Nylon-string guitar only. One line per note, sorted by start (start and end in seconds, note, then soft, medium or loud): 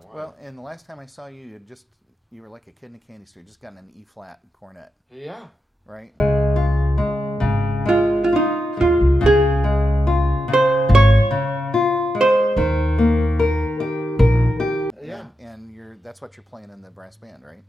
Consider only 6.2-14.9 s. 6.20 7.39 C#3 medium
6.20 6.55 G#3 soft
6.56 6.97 F4 soft
6.98 7.40 G#3 soft
7.40 7.85 C#3 soft
7.86 8.32 G#3 soft
8.33 8.78 F4 soft
8.77 9.21 G#3 soft
9.21 10.47 C#3 medium
9.64 10.06 G#3 soft
10.07 10.48 F4 soft
10.48 10.89 C#3 soft
10.89 11.30 F4 soft
11.31 11.72 C#3 medium
11.74 12.14 F4 soft
12.15 12.56 G#3 soft
12.57 14.90 D#3 medium
12.98 13.38 A#3 soft
13.39 13.79 A#4 soft
13.80 14.19 G4 medium
14.19 14.59 A#4 medium
14.60 14.90 G4 medium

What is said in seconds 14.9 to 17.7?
Uh, yeah. And, and you're that's what you're playing in the brass band, right?